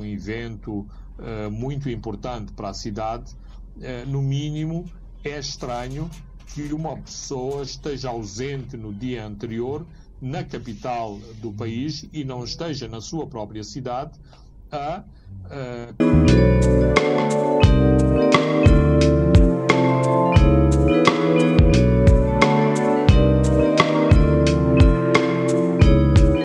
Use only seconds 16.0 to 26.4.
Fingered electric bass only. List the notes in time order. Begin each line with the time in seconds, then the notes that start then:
16.13 D#2
16.27 B1
17.64 C2
18.66 D2
20.36 C#2
21.59 D#2
21.73 B1
23.09 C2
24.11 D2
25.82 C#2